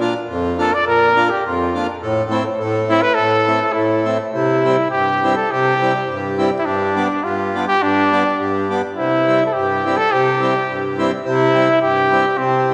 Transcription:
0.00 0.14 A#2 medium
0.00 0.14 A#3 medium
0.00 0.14 D4 medium
0.00 0.14 F4 medium
0.28 0.72 F2 medium
0.58 0.71 A#3 medium
0.58 0.71 D4 soft
0.58 0.71 F4 medium
0.58 0.76 A4 medium
0.74 0.87 D5 medium
0.86 1.30 A#2 medium
0.86 1.31 A#4 medium
1.16 1.29 A#3 medium
1.16 1.29 D4 soft
1.16 1.29 F4 medium
1.30 1.44 G4 medium
1.44 1.87 F2 medium
1.44 1.86 F4 medium
1.74 1.87 A#3 soft
1.74 1.87 D4 medium
1.74 1.87 F4 medium
2.02 2.45 A2 medium
2.30 2.43 A3 medium
2.30 2.43 C4 medium
2.30 2.44 E4 medium
2.59 3.02 A2 medium
2.89 3.01 A3 medium
2.89 3.01 C4 soft
2.89 3.04 E4 medium
2.89 3.02 E4 medium
3.02 3.16 B4 medium
3.15 3.60 A2 medium
3.15 3.74 A4 medium
3.47 3.59 A3 medium
3.47 3.59 C4 soft
3.47 3.60 E4 medium
3.72 4.19 A2 medium
3.72 4.18 E4 medium
4.05 4.17 A3 medium
4.05 4.18 C4 soft
4.05 4.18 E4 medium
4.31 4.77 C3 medium
4.31 4.86 E4 medium
4.65 4.77 G3 medium
4.65 4.77 C4 soft
4.65 4.77 E4 medium
4.90 5.36 G2 medium
4.90 5.32 G4 medium
5.23 5.35 G3 medium
5.23 5.35 C4 medium
5.23 5.35 E4 medium
5.36 5.53 A4 medium
5.51 5.94 C3 medium
5.51 6.38 G4 medium
5.81 5.93 G3 soft
5.81 5.93 C4 soft
5.81 5.93 E4 medium
6.08 6.51 G2 medium
6.38 6.50 G3 medium
6.38 6.50 C4 medium
6.38 6.50 E4 medium
6.59 6.67 E4 medium
6.65 7.08 G2 medium
6.65 7.25 D4 medium
6.95 7.07 G3 medium
6.95 7.08 B3 medium
6.95 7.08 D4 medium
7.24 7.66 G2 medium
7.24 7.67 F4 medium
7.54 7.65 G3 medium
7.54 7.66 B3 soft
7.54 7.66 D4 medium
7.68 7.84 G4 medium
7.82 8.24 G2 medium
7.82 8.69 D4 medium
8.12 8.23 G3 medium
8.12 8.23 B3 soft
8.12 8.23 D4 medium
8.39 8.83 G2 medium
8.70 8.82 G3 medium
8.70 8.82 B3 medium
8.70 8.82 D4 medium
8.95 9.41 C3 medium
8.95 9.44 E4 medium
9.28 9.40 G3 soft
9.28 9.40 C4 soft
9.28 9.40 E4 medium
9.46 9.55 A4 medium
9.53 9.99 G2 medium
9.53 9.99 G4 medium
9.86 9.98 G3 medium
9.86 9.98 C4 medium
9.86 9.98 E4 medium
9.97 10.14 A4 medium
10.12 10.56 C3 medium
10.12 11.00 G4 medium
10.41 10.54 G3 soft
10.41 10.54 C4 soft
10.41 10.54 E4 medium
10.68 11.12 G2 medium
10.98 11.11 G3 medium
10.98 11.11 C4 medium
10.98 11.12 E4 medium
11.25 11.69 C3 medium
11.25 11.80 E4 medium
11.54 11.68 G3 medium
11.54 11.68 C4 medium
11.54 11.68 E4 medium
11.81 12.26 G2 medium
11.81 12.39 G4 medium
12.11 12.25 G3 soft
12.11 12.25 C4 medium
12.11 12.25 E4 medium
12.37 12.73 C3 medium
12.37 12.73 C4 medium
12.70 12.73 G3 medium

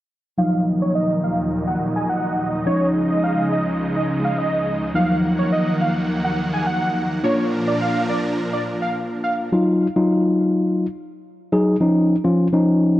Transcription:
0.38 2.64 D#2 medium
0.38 2.64 A#2 medium
0.38 2.65 D#3 medium
0.38 2.63 F3 medium
0.38 2.62 F#3 medium
0.38 4.91 D#4 medium
0.38 2.63 D#4 medium
0.38 4.91 D#5 medium
0.38 0.59 F5 loud
0.82 0.92 C#5 medium
0.95 1.16 D#5 medium
1.24 1.35 F5 medium
1.67 1.77 F#5 medium
1.96 2.06 G#5 medium
2.09 2.51 F#5 medium
2.66 4.93 C#2 medium
2.66 4.93 C#3 medium
2.66 4.91 F3 medium
2.66 4.93 G#3 medium
2.66 4.91 C#4 medium
2.66 4.92 D#4 medium
2.66 2.87 C#5 loud
3.10 3.20 D#5 medium
3.24 3.44 F5 medium
3.52 3.63 D#5 medium
3.96 4.06 D#5 medium
4.25 4.34 F5 medium
4.38 4.79 D#5 medium
4.94 7.21 D#2 medium
4.94 7.21 D#3 medium
4.94 7.20 F3 medium
4.94 7.19 F#3 medium
4.94 7.21 A#3 medium
4.94 7.20 D#4 medium
4.94 5.16 F5 loud
4.94 7.21 F#5 medium
5.39 5.49 C#5 medium
5.53 5.73 D#5 medium
5.81 5.92 F5 medium
6.25 6.34 F#5 medium
6.53 6.63 G#5 medium
6.67 7.08 F#5 medium
7.23 9.50 A#2 medium
7.23 9.50 F3 medium
7.23 9.48 A#3 medium
7.23 9.50 D4 medium
7.23 9.48 D4 medium
7.23 9.49 F4 medium
7.23 9.50 A#4 medium
7.23 7.45 C#5 medium
7.68 7.77 D5 medium
7.81 8.02 F5 medium
8.09 8.20 D5 medium
8.53 8.63 D5 medium
8.82 8.92 F5 medium
9.24 9.35 F5 medium
9.52 9.86 F#3 medium
9.52 9.86 D#4 medium
9.52 9.86 F4 medium
9.96 10.85 F#3 medium
9.96 10.85 D#4 medium
9.96 10.86 F4 medium
11.52 11.75 F#3 medium
11.52 11.75 D#4 medium
11.52 11.75 G#4 medium
11.80 12.15 F3 medium
11.80 12.15 C#4 medium
11.80 12.15 D#4 medium
12.24 12.47 F3 medium
12.24 12.47 C#4 medium
12.24 12.47 F4 loud
12.53 12.99 F3 medium
12.53 12.99 C#4 medium
12.53 12.99 D#4 medium

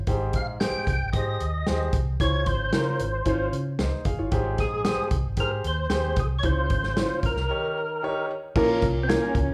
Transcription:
0.07 0.34 G#1 medium
0.07 0.84 G#2 medium
0.07 0.35 G4 medium
0.07 0.35 G#4 medium
0.07 0.35 C5 medium
0.07 kick medium
0.07 closed hi-hat medium
0.33 0.68 A#1 medium
0.33 0.47 F5 medium
0.33 kick medium
0.33 closed hi-hat medium
0.60 0.87 G4 medium
0.60 0.88 G#4 medium
0.60 0.88 C5 medium
0.60 1.10 G5 loud
0.60 snare loud
0.60 closed hi-hat loud
0.87 0.98 C2 loud
0.87 kick medium
0.87 closed hi-hat medium
1.01 1.12 G#1 medium
1.13 1.36 G#2 loud
1.13 1.41 G4 medium
1.13 1.41 G#4 medium
1.13 1.42 C5 medium
1.13 1.89 D#5 medium
1.13 kick medium
1.13 closed hi-hat medium
1.40 1.63 D#2 medium
1.40 closed hi-hat medium
1.66 1.90 D#2 medium
1.66 1.93 G4 medium
1.66 1.94 G#4 medium
1.66 1.94 C5 medium
1.66 snare medium
1.66 closed hi-hat medium
1.93 2.16 C2 medium
1.93 kick loud
1.93 closed hi-hat medium
2.20 2.42 C#2 loud
2.20 2.96 C#3 medium
2.20 2.47 C#4 medium
2.20 2.47 F4 medium
2.20 2.48 C5 medium
2.20 2.48 C#5 loud
2.20 kick medium
2.20 closed hi-hat medium
2.46 2.69 G#1 loud
2.46 3.49 C5 loud
2.46 kick medium
2.46 closed hi-hat medium
2.73 2.96 C#3 medium
2.73 3.00 C#4 medium
2.73 3.00 F4 medium
2.73 3.01 A#4 medium
2.73 snare loud
2.73 closed hi-hat medium
2.99 3.22 G#1 medium
2.99 closed hi-hat medium
3.25 3.48 G#1 medium
3.25 3.52 C#4 medium
3.25 3.53 F4 medium
3.25 3.53 C5 medium
3.25 kick medium
3.25 closed hi-hat medium
3.52 3.75 C#3 medium
3.52 closed hi-hat medium
3.79 3.90 C#2 medium
3.79 4.05 D#4 medium
3.79 4.04 C5 medium
3.79 snare medium
3.79 closed hi-hat medium
4.05 4.16 F#1 medium
4.05 4.19 G#4 medium
4.05 4.18 F5 medium
4.05 kick medium
4.05 closed hi-hat medium
4.19 4.30 G1 medium
4.19 4.44 F4 medium
4.19 4.44 C#5 medium
4.31 4.54 G#1 medium
4.31 5.08 G#2 medium
4.31 4.59 G4 medium
4.31 4.59 G#4 medium
4.31 4.60 C5 medium
4.31 kick loud
4.31 closed hi-hat medium
4.58 4.92 A#1 loud
4.58 5.09 G#4 loud
4.58 kick medium
4.58 snare soft
4.58 closed hi-hat medium
4.85 5.12 G4 medium
4.85 5.12 G#4 medium
4.85 5.13 C5 medium
4.85 snare loud
4.85 closed hi-hat loud
5.11 5.22 C2 loud
5.11 kick medium
5.11 closed hi-hat medium
5.24 5.36 G#1 medium
5.37 5.60 G#2 loud
5.37 5.64 G4 medium
5.37 5.65 G#4 medium
5.37 5.52 A#4 medium
5.37 5.66 C5 medium
5.37 kick medium
5.37 closed hi-hat medium
5.64 5.87 D#2 loud
5.64 6.20 C5 loud
5.64 closed hi-hat medium
5.90 6.13 D#2 medium
5.90 6.17 G4 medium
5.90 6.18 G#4 medium
5.90 6.19 C5 medium
5.90 snare medium
5.90 closed hi-hat medium
6.16 6.40 C2 medium
6.16 6.28 G#4 medium
6.16 kick loud
6.16 closed hi-hat medium
6.39 6.45 C#5 medium
6.43 6.66 C#2 loud
6.43 7.19 C#3 medium
6.43 6.70 C#4 medium
6.43 6.71 F4 medium
6.43 6.71 C5 medium
6.43 7.20 C5 loud
6.43 kick medium
6.43 closed hi-hat medium
6.70 7.04 G#1 medium
6.70 kick medium
6.70 closed hi-hat medium
6.83 snare soft
6.96 7.23 C#4 medium
6.96 7.24 F4 medium
6.96 7.24 C5 medium
6.96 snare loud
6.96 closed hi-hat medium
7.23 7.34 A#1 loud
7.23 8.26 A#4 loud
7.23 kick medium
7.23 closed hi-hat medium
7.36 7.47 C2 medium
7.36 snare soft
7.49 8.25 D#3 medium
7.49 7.76 D#4 medium
7.49 7.77 G4 medium
7.49 7.77 C#5 medium
8.02 8.29 D#4 medium
8.02 8.30 G4 medium
8.02 8.30 C#5 loud
8.56 8.83 A#1 loud
8.56 9.31 A#2 medium
8.56 8.82 A#3 loud
8.56 8.82 C#4 loud
8.56 8.83 F4 loud
8.56 8.83 A#4 loud
8.56 kick loud
8.56 crash loud
8.82 9.16 C2 medium
8.82 kick medium
8.82 closed hi-hat medium
9.03 9.09 C4 medium
9.08 9.35 A#3 medium
9.08 9.35 C#4 medium
9.08 9.53 C#4 medium
9.08 9.35 F4 medium
9.08 9.36 A#4 medium
9.08 snare loud
9.08 closed hi-hat medium
9.35 9.46 C#2 loud
9.35 kick loud
9.35 closed hi-hat medium
9.49 9.53 A#1 medium

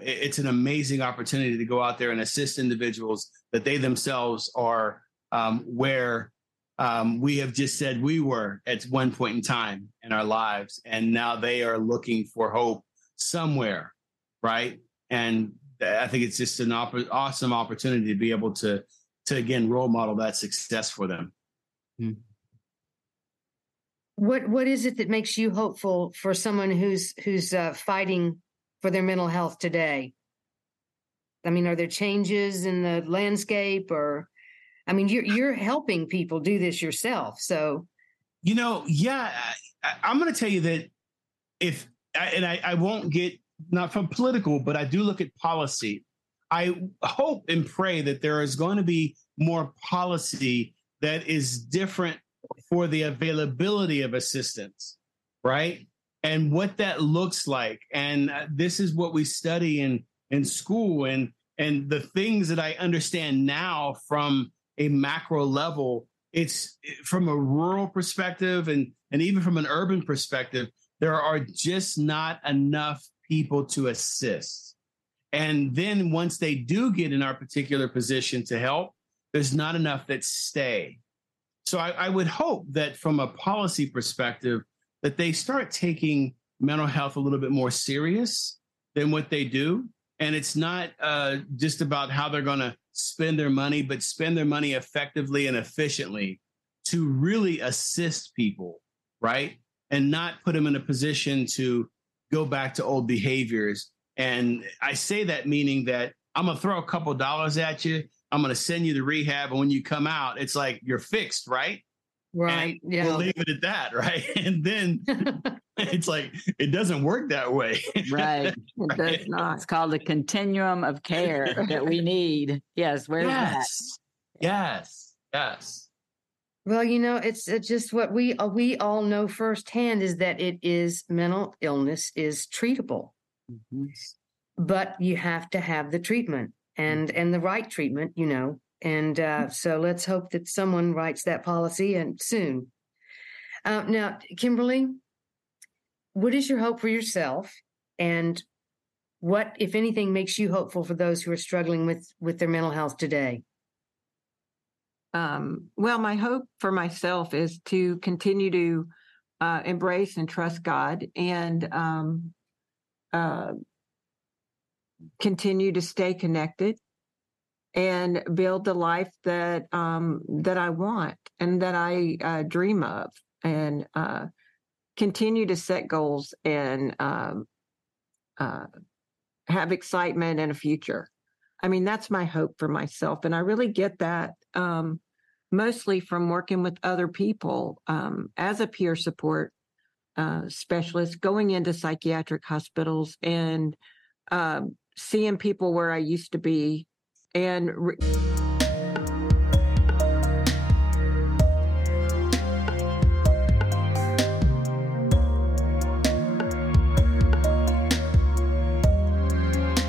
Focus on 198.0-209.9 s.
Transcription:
198.00 198.73 C#2 loud
198.00 203.21 C#3 medium
198.00 201.36 F3 medium
198.00 201.36 D#4 medium
198.00 201.36 A#4 medium
198.00 198.11 C#5 loud
198.14 closed hi-hat medium
198.37 closed hi-hat medium
198.60 199.04 D#5 medium
198.60 snare loud
198.60 closed hi-hat medium
198.72 199.02 F3 loud
198.96 cross-stick loud
199.01 199.29 C#2 loud
199.07 closed hi-hat medium
199.30 199.53 C#2 medium
199.30 kick loud
199.53 199.76 C#2 loud
199.53 199.97 C#5 loud
199.53 kick loud
199.53 closed hi-hat medium
199.77 200.36 C#2 loud
199.77 kick medium
199.89 cross-stick medium
200.00 200.22 D#5 loud
200.00 closed hi-hat medium
200.23 200.45 F5 medium
200.23 closed hi-hat medium
200.35 200.68 D#2 loud
200.47 snare loud
200.47 closed hi-hat medium
200.70 201.37 C#2 loud
200.70 kick medium
200.93 closed hi-hat medium
201.39 202.98 D#2 loud
201.39 203.24 G3 medium
201.39 203.24 F4 medium
201.39 205.08 C5 loud
201.39 201.83 D#5 medium
201.39 kick loud
201.39 closed hi-hat medium
201.86 closed hi-hat medium
202.09 closed hi-hat medium
202.33 202.76 F5 medium
202.33 snare loud
202.33 closed hi-hat medium
202.68 cross-stick loud
202.79 closed hi-hat medium
203.02 203.25 D#2 medium
203.02 kick loud
203.25 203.48 C2 loud
203.25 208.80 D#3 medium
203.25 208.80 A#3 medium
203.25 205.10 G4 medium
203.25 203.69 D#5 loud
203.25 kick loud
203.25 closed hi-hat medium
203.49 204.38 G2 loud
203.49 kick medium
203.61 cross-stick loud
203.72 203.94 F5 medium
203.72 closed hi-hat medium
203.95 204.17 G5 medium
203.95 open hi-hat medium
204.19 205.08 D#5 medium
204.19 snare loud
204.19 closed hi-hat medium
204.42 205.09 C3 loud
204.42 kick medium
204.65 closed hi-hat medium
205.11 206.18 C#2 loud
205.11 205.33 A#3 loud
205.11 208.80 F4 medium
205.11 208.80 C#5 loud
205.11 205.55 C#5 loud
205.11 kick loud
205.11 closed hi-hat medium
205.35 206.03 A#3 medium
205.58 closed hi-hat medium
205.81 207.21 F4 medium
205.81 closed hi-hat medium
206.04 206.50 A#3 medium
206.04 206.48 D#5 medium
206.04 snare loud
206.04 closed hi-hat medium
206.16 206.47 F3 loud
206.40 cross-stick loud
206.45 206.73 C#2 loud
206.51 206.97 A#3 medium
206.51 closed hi-hat medium
206.74 206.97 C#2 medium
206.74 kick loud
206.97 207.20 C#2 loud
206.97 207.20 A#3 medium
206.97 207.41 C#5 loud
206.97 kick loud
206.97 closed hi-hat medium
207.21 207.80 C#2 loud
207.21 207.89 A#3 medium
207.21 kick medium
207.33 cross-stick loud
207.44 207.66 D#5 medium
207.44 closed hi-hat medium
207.67 208.84 F4 medium
207.67 207.89 F5 medium
207.67 closed hi-hat medium
207.79 208.12 D#2 medium
207.90 208.36 A#3 medium
207.90 snare loud
207.90 closed hi-hat medium
208.14 208.81 C#2 loud
208.14 kick medium
208.37 208.84 A#3 medium
208.37 closed hi-hat medium
208.84 209.88 D#2 loud
208.84 209.88 F3 medium
208.84 209.06 G3 medium
208.84 209.88 C#4 medium
208.84 209.88 G4 medium
208.84 209.88 C5 loud
208.84 209.27 D#5 loud
208.84 kick loud
208.84 closed hi-hat medium
209.07 209.75 G3 medium
209.30 closed hi-hat medium
209.53 209.88 C#4 medium
209.53 closed hi-hat medium
209.76 209.88 G3 medium
209.76 209.88 F5 medium
209.76 snare loud
209.76 closed hi-hat medium

